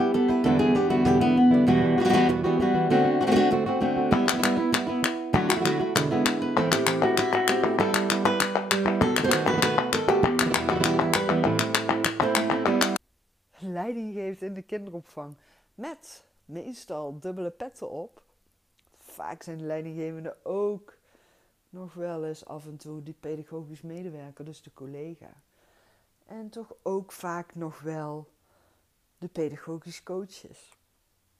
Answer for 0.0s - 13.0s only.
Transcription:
Already playing: nylon-string guitar G3 B3
0.00 nylon-string guitar B3 E4 G4
0.14 nylon-string guitar B3 A4, muted nylon-string guitar stroke
0.28 nylon-string guitar B3 E4 B4
0.44 nylon-string guitar E2 B2 D3 G3 B3 D4 E4 A4
0.59 nylon-string guitar D3 G3 B3 E4 G#4
0.75 nylon-string guitar B3 G4, muted nylon-string guitar stroke
0.90 nylon-string guitar D3 G3 B3 E4 F#4
1.05 nylon-string guitar E2 B2 D3 G3 B3 E4 G4
1.20 nylon-string guitar D3 G3 B3 E4
1.35 nylon-string guitar B3, muted nylon-string guitar stroke
1.51 nylon-string guitar D3 G3 B3 E4 D5
1.67 nylon-string guitar E2 B2 E3 G3 B3 F#4
1.82 nylon-string guitar E3 G3 B3 F#4
1.97 nylon-string guitar B2 E3 G3 B3 F#4, muted nylon-string guitar stroke
2.05 nylon-string guitar B2 E3 G3 B3 F#4
2.09 nylon-string guitar B2 E3 G3 B3 F#4
2.13 nylon-string guitar E2 B2 E3 G3 B3 F#4
2.28 nylon-string guitar E2 B2 E3 G3 B3 F#4, muted nylon-string guitar stroke
2.43 nylon-string guitar E3 G3 B3 F#4
2.59 nylon-string guitar E3 G3 B3 F#4, muted nylon-string guitar stroke
2.74 nylon-string guitar E3 G3 B3 F#4
2.90 nylon-string guitar D3 A3 C4 F#4
3.05 nylon-string guitar A3 C4 F#4
3.21 nylon-string guitar D3 A3 C4 F#4, muted nylon-string guitar stroke
3.27 nylon-string guitar D3 A3 C4 F#4
3.31 nylon-string guitar D3 A3 C4 F#4
3.35 nylon-string guitar D3 A3 C4 F#4
3.51 nylon-string guitar D3 A3 C4 F#4, muted nylon-string guitar stroke
3.66 nylon-string guitar A3 C4 F#4
3.81 nylon-string guitar D3 A3 C4 F#4, muted nylon-string guitar stroke
3.97 nylon-string guitar A3 C4 F#4
4.11 nylon-string guitar G3 B3 E4, muted nylon-string guitar stroke
4.26 nylon-string guitar B3 E4, clap
4.34 nylon-string guitar G3 B3 E4
4.38 nylon-string guitar G3 B3 E4
4.42 nylon-string guitar G3 B3 E4, clap
4.57 nylon-string guitar B3 E4
4.72 nylon-string guitar G3 B3 E4, muted nylon-string guitar stroke, clap
4.87 nylon-string guitar B3 E4
5.03 muted nylon-string guitar stroke, clap
5.33 nylon-string guitar D3 F#3 A3 E4 F#4, muted nylon-string guitar stroke
5.49 nylon-string guitar F#3 A3 E4 F#4, clap
5.53 nylon-string guitar F#3 A3 F#4
5.57 nylon-string guitar F#3 E4 F#4
5.61 nylon-string guitar F#3 A3 E4 F#4
5.65 nylon-string guitar D3 F#3 A3 E4 F#4, clap
5.79 nylon-string guitar A3 E4 F#4
5.95 nylon-string guitar E2 B2 D3 G#3 B3 E4, muted nylon-string guitar stroke, clap
6.10 nylon-string guitar D3 G#3 B3 E4
6.26 muted nylon-string guitar stroke, clap
6.42 nylon-string guitar B4
6.56 nylon-string guitar A2 E3 A3 C4 E4 A4
6.72 nylon-string guitar A3 C4 E4 G4, clap
6.87 nylon-string guitar E3 A3 C4 E4, clap
7.02 nylon-string guitar A3 C4 E4 F#4
7.18 nylon-string guitar E4, muted nylon-string guitar stroke, clap
7.33 nylon-string guitar F#4
7.48 nylon-string guitar C4 G4, clap
7.64 nylon-string guitar A3 C4 E4
7.78 nylon-string guitar G3 B3 E4 A4
7.94 nylon-string guitar B3 E4, clap
8.10 nylon-string guitar G3 B3 E4, clap
8.25 nylon-string guitar B3 E4 B4
8.41 muted nylon-string guitar stroke, clap
8.71 nylon-string guitar G3, clap
8.85 nylon-string guitar B3 E4
9.01 nylon-string guitar B2 A4, muted nylon-string guitar stroke
9.17 nylon-string guitar D#3 A3 B3 F#4, clap
9.23 nylon-string guitar D#3 A3 B3 F#4 C5
9.27 nylon-string guitar D#3 A3 B3 F#4
9.32 nylon-string guitar B2 D#3 A3 B3 F#4, clap
9.47 nylon-string guitar D#3 A3 B3 F#4 B4, clap
9.53 nylon-string guitar D#3 A3 B3 F#4
9.57 nylon-string guitar D#3 A3 B3 F#4
9.62 nylon-string guitar B2 D#3 A3 B3 F#4 B4, clap
9.78 nylon-string guitar A3 B3 F#4
9.93 nylon-string guitar D#3 A4, muted nylon-string guitar stroke, clap
10.08 nylon-string guitar A3 B3 F#4 G4
10.23 nylon-string guitar E2, muted nylon-string guitar stroke
10.39 nylon-string guitar B2 E3 G3 B3 E4, clap
10.45 nylon-string guitar B2 E3 G3 B3 E4
10.49 nylon-string guitar B2 E3 G3 B3 E4
10.54 nylon-string guitar E2 B2 E3 G3 B3 E4, clap
10.69 nylon-string guitar B2 E3 G3 B3 E4 F#4
10.75 nylon-string guitar B2 E3 G3 B3 E4
10.80 nylon-string guitar B2 E3 G3 B3 E4
10.84 nylon-string guitar E2 B2 E3 G3 B3 E4 G4, clap
10.99 nylon-string guitar E3 G3 B3 E4, clap
11.14 nylon-string guitar G3 B4, muted nylon-string guitar stroke, clap
11.30 nylon-string guitar E3 G3 B3 E4
11.44 nylon-string guitar A2 E3 A3 C4 E4
11.60 nylon-string guitar A3 C4 E4, clap
11.74 clap
11.91 nylon-string guitar A3 C4 E4
12.05 muted nylon-string guitar stroke, clap
12.21 nylon-string guitar A3 C4 E4 C5
12.35 nylon-string guitar A3, clap
12.51 nylon-string guitar A3 C4 E4
12.66 nylon-string guitar G3 B3 E4
12.81 nylon-string guitar B3 E4, clap

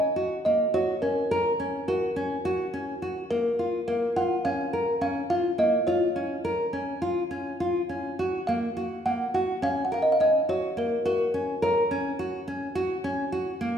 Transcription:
Already playing: kalimba D#5
0.16 nylon-string guitar F#4
0.45 nylon-string guitar A#3, kalimba D#5
0.74 nylon-string guitar F#4, kalimba C#5
1.02 nylon-string guitar C#4, kalimba A#4
1.31 nylon-string guitar A#4
1.60 nylon-string guitar C#4
1.88 nylon-string guitar F#4, kalimba A#4
2.16 nylon-string guitar C#4
2.45 nylon-string guitar F#4
2.74 nylon-string guitar C#4
3.02 nylon-string guitar F#4
3.31 nylon-string guitar A#3, kalimba A#4
3.59 nylon-string guitar F4
3.88 nylon-string guitar A#3, kalimba A#4
4.16 nylon-string guitar F4, kalimba F#5
4.45 nylon-string guitar C#4, kalimba F5
4.73 nylon-string guitar A#4
5.01 nylon-string guitar C#4, kalimba F5
5.30 nylon-string guitar F4, kalimba F5
5.58 nylon-string guitar A#3, kalimba D#5
5.87 nylon-string guitar F4, kalimba C#5
6.16 nylon-string guitar C#4
6.45 nylon-string guitar A#4
6.73 nylon-string guitar C#4
7.02 nylon-string guitar F4
7.31 nylon-string guitar C#4
7.60 nylon-string guitar F4
7.89 nylon-string guitar C#4
8.19 nylon-string guitar F#4
8.47 nylon-string guitar A#3, kalimba F5
8.77 nylon-string guitar F#4
9.06 nylon-string guitar A#3, kalimba F#5
9.34 nylon-string guitar F#4, kalimba F#5
9.62 nylon-string guitar C#4, kalimba F5
9.85 kalimba F#5
9.92 nylon-string guitar A#4, kalimba F5
10.02 kalimba D#5
10.12 kalimba F5
10.20 nylon-string guitar C#4, kalimba D#5
10.49 nylon-string guitar F#4, kalimba C#5
10.77 nylon-string guitar A#3, kalimba A#4
11.05 nylon-string guitar F#4, kalimba A#4
11.34 nylon-string guitar C#4
11.62 nylon-string guitar A#4, kalimba C#5
11.91 nylon-string guitar C#4
12.19 nylon-string guitar F#4
12.48 nylon-string guitar C#4
12.75 nylon-string guitar F#4
13.04 nylon-string guitar C#4
13.32 nylon-string guitar F#4
13.61 nylon-string guitar A#3

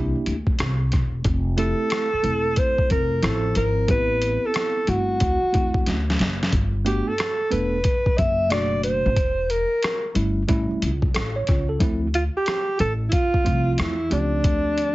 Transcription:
Already playing: upright bass C2, tine electric piano A#3 D4 E4 G4
0.15 muted upright bass stroke
0.26 upright bass D2, closed hi-hat
0.47 kick
0.59 upright bass C2, cross-stick, closed hi-hat
0.92 upright bass E1, kick, cross-stick, closed hi-hat
1.24 upright bass F1, kick, closed hi-hat
1.57 tine electric piano A3 C4 E4 G4, alto saxophone A4, closed hi-hat
1.90 cross-stick, closed hi-hat
2.13 muted upright bass stroke
2.23 upright bass E1, tine electric piano A3 C4 E4 A4, closed hi-hat
2.56 alto saxophone C5, kick, closed hi-hat
2.78 muted upright bass stroke, kick
2.90 upright bass F1, alto saxophone A#4, kick, closed hi-hat
3.22 upright bass A1, tine electric piano F3 C4 E4 C5, alto saxophone A4, cross-stick, closed hi-hat
3.55 upright bass G#1, alto saxophone A#4, closed hi-hat
3.88 upright bass A1, tine electric piano B3 C4 E4 G4, alto saxophone B4, kick, closed hi-hat
4.22 closed hi-hat
4.46 alto saxophone A4
4.54 cross-stick, closed hi-hat
4.87 upright bass G1, tine electric piano A3 C4 E4 F#4, alto saxophone F#4, closed hi-hat
5.20 upright bass D2, kick, closed hi-hat
5.43 muted upright bass stroke
5.52 upright bass E2, tine electric piano A3 C4 E4 F#4, kick, closed hi-hat
5.74 kick
5.86 upright bass D2, snare, closed hi-hat
6.10 snare
6.19 upright bass F#1, snare, closed hi-hat
6.43 snare
6.52 upright bass G1, kick, closed hi-hat
6.85 tine electric piano A3 B3 D4 F#4, alto saxophone G4, closed hi-hat
7.08 alto saxophone A4
7.18 cross-stick, closed hi-hat
7.50 upright bass E1, tine electric piano A3 B3 D4 A4, alto saxophone B4, closed hi-hat
7.84 kick, closed hi-hat
8.06 muted upright bass stroke, kick
8.18 upright bass F#1, alto saxophone E5, kick, closed hi-hat
8.50 tine electric piano B2 A3 D4 F#4, alto saxophone D5, cross-stick, closed hi-hat
8.83 alto saxophone C5, closed hi-hat
9.06 upright bass A1
9.16 upright bass E1, kick, closed hi-hat
9.50 alto saxophone A#4, closed hi-hat
9.83 cross-stick, closed hi-hat
10.15 upright bass G1, tine electric piano G3 A3 C#4 E4, closed hi-hat
10.48 upright bass A1, tine electric piano G3 A3 C#4 E4, kick, closed hi-hat
10.71 muted upright bass stroke
10.82 upright bass C#2, closed hi-hat
11.02 kick
11.14 upright bass A1, tine electric piano A4, cross-stick, closed hi-hat
11.36 tine electric piano C#5
11.47 upright bass C#2, kick, cross-stick, closed hi-hat
11.69 tine electric piano A4
11.79 upright bass D2, tine electric piano F3 A3 C4 E4, kick, closed hi-hat
12.14 alto saxophone F4, closed hi-hat
12.37 alto saxophone G4
12.46 cross-stick, closed hi-hat
12.79 upright bass A1, alto saxophone A4, closed hi-hat
13.09 alto saxophone E4 F4, kick, closed hi-hat
13.34 muted upright bass stroke, kick
13.44 upright bass C2, tine electric piano F3 A3 C4 F4, kick, closed hi-hat
13.74 alto saxophone F4, closed hi-hat
13.79 upright bass E2, alto saxophone E4, cross-stick
14.10 upright bass C#2, tine electric piano F3 A3 C4 G4, alto saxophone D4, closed hi-hat
14.44 upright bass D2, kick, closed hi-hat
14.78 closed hi-hat

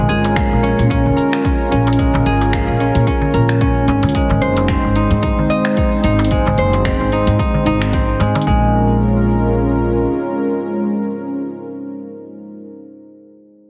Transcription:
Already playing: harp G#3 C4 D#4, analog synth pad G#3 C#4 F4 A#4
0.09 upright bass G#1, harp G#4, open hi-hat, shaker
0.24 open hi-hat, darbuka ka, darbuka tek, shaker
0.36 harp A#3, finger snap, kick, open hi-hat, shaker
0.51 upright bass A#1, darbuka ka
0.63 harp C#4, open hi-hat, shaker
0.79 upright bass A#2, open hi-hat, shaker
0.90 harp C#4, kick, open hi-hat, shaker
1.06 upright bass F1, darbuka dum
1.17 harp A#4, open hi-hat, shaker
1.33 finger snap, open hi-hat, darbuka ka, shaker
1.44 harp C#4, kick, open hi-hat, shaker
1.71 upright bass A#1, harp C#4, open hi-hat, shaker
1.87 open hi-hat, darbuka ka, darbuka tek, shaker
1.93 open hi-hat
1.99 harp G#3, kick, open hi-hat, shaker
2.14 upright bass A#1, darbuka tek, darbuka dum
2.26 upright bass G#1, harp G#4, open hi-hat, shaker
2.41 open hi-hat, darbuka ka, darbuka tek, shaker
2.53 harp A#3, finger snap, kick, open hi-hat, shaker
2.67 upright bass A#1, darbuka ka
2.80 harp C#4, open hi-hat, shaker
2.95 upright bass A#2, open hi-hat, shaker
3.07 harp C#4, kick, open hi-hat, shaker
3.22 darbuka dum
3.34 upright bass A#1, harp A#4, open hi-hat, shaker
3.49 finger snap, open hi-hat, shaker
3.61 harp C#4, kick, open hi-hat, shaker
3.88 upright bass G#1, harp C#4, open hi-hat, darbuka ka, darbuka tek, shaker
4.03 upright bass C#2, open hi-hat, darbuka tek, darbuka dum, shaker
4.09 open hi-hat
4.14 analog synth pad G#3 C4 D#4 C5, harp G#3, kick, open hi-hat, shaker
4.29 upright bass G#1, darbuka tek, darbuka dum
4.42 upright bass F#1, harp C5, open hi-hat, shaker
4.57 open hi-hat, darbuka ka, darbuka tek, shaker
4.68 harp C4, finger snap, kick, open hi-hat, shaker
4.84 upright bass G#1, darbuka ka
4.96 harp D#4, open hi-hat, shaker
5.11 upright bass G#2, open hi-hat, shaker
5.22 harp D#4, kick, open hi-hat, shaker
5.38 upright bass D#2, darbuka dum
5.50 harp D#5, open hi-hat, shaker
5.65 finger snap, open hi-hat, darbuka ka, shaker
5.77 harp D#4, kick, open hi-hat, shaker
6.04 upright bass G#1, harp D#4, open hi-hat, shaker
6.19 open hi-hat, darbuka ka, darbuka tek, shaker
6.25 open hi-hat
6.31 harp G#3, kick, open hi-hat, shaker
6.46 upright bass G#1, darbuka tek, darbuka dum
6.58 upright bass F#1, harp C5, open hi-hat, shaker
6.73 open hi-hat, darbuka ka, darbuka tek, shaker
6.85 harp C4, finger snap, kick, open hi-hat, shaker
7.00 upright bass G#1, darbuka ka
7.12 harp D#4, open hi-hat, shaker
7.27 upright bass G#2, open hi-hat, shaker
7.39 harp D#4, kick, open hi-hat, shaker
7.54 darbuka dum
7.65 upright bass G#1, harp D#4, open hi-hat, shaker
7.82 finger snap, open hi-hat, shaker
7.93 harp C4, kick, open hi-hat, shaker
8.20 upright bass G#2, harp G#3, open hi-hat, darbuka ka, darbuka tek, shaker
8.35 open hi-hat, darbuka tek, darbuka dum, shaker
8.41 open hi-hat
8.47 upright bass A#1, harp G#3, analog synth pad G#3 C#4 F4 A#4, kick

